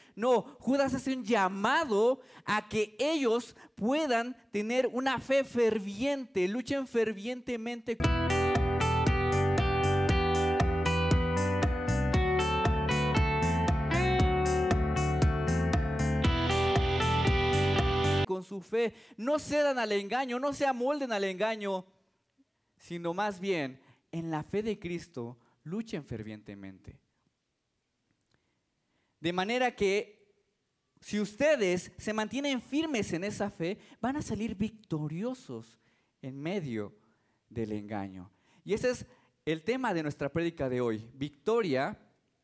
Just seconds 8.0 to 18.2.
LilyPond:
<<
  \new Staff \with { instrumentName = "Clean electric guitar" } { \time 4/4 \key e \minor \tempo 4 = 117 e'8 g'4 a'8 g'4 g'4 | g'4. b'2 r8 | fis'8 a'4 b'8 a'4. fis'8~ | fis'2.~ fis'8 r8 |
e'8 g'4 a'8 g'4 g'4 | }
  \new Staff \with { instrumentName = "Clean electric guitar" } { \time 4/4 \key e \minor b8 d'8 b8 g'8 b8 d'8 b8 d'8 | b8 d'8 b8 g'8 b8 d'8 b8 d'8 | fis8 c'8 a8 fis'8 a8 c'8 a8 c'8 | fis8 c'8 a8 fis'8 a8 c'8 a8 c'8 |
b8 d'8 b8 g'8 b8 d'8 b8 d'8 | }
  \new Staff \with { instrumentName = "Overdriven electric guitar" } { \clef bass \time 4/4 \key e \minor r1 | r1 | r1 | r1 |
<e, b, e g d' e'>8 <e g d' e'>8 <e g d' e'>8 <e g d' e'>8 <e, b, e g d' e'>8 <e g d' e'>8 <e g d' e'>8 <e g d' e'>8 | }
  \new Staff \with { instrumentName = "Picked electric bass" } { \clef bass \time 4/4 \key e \minor e,,4 e,,8 e,,8 e,,8 fis,,8 e,,8 fis,,8 | e,4 e,8 e,8 e,8 fis,8 e,8 c,8 | d,4 d,8 d,8 d,8 e,8 d,8 c,8 | d,4 d,8 d,8 d,8 e,8 d,8 d,8 |
e,,4 e,,8 e,,8 e,,8 fis,,8 e,,8 fis,,8 | }
  \new DrumStaff \with { instrumentName = "Drums" } \drummode { \time 4/4 <hh bd>8 hho8 <hh bd sn>8 hho8 <hh bd>8 hho8 <hh bd sn>8 hho8 | <hh bd>8 hho8 <hh bd sn>8 hho8 <hh bd>8 hho8 <hh bd sn>8 hho8 | <hh bd>8 hho8 <hh bd sn>8 hho8 <hh bd>8 hho8 <hh bd sn>8 hho8 | <hh bd>8 hho8 <hh bd sn>8 hho8 <hh bd>8 hho8 <hh bd sn>8 hho8 |
<hh bd>8 hho8 <hh bd sn>8 hho8 <hh bd>8 hho8 <hh bd sn>8 hho8 | }
>>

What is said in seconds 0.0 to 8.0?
No, Judas hace un llamado a que ellos puedan tener una fe ferviente, luchen fervientemente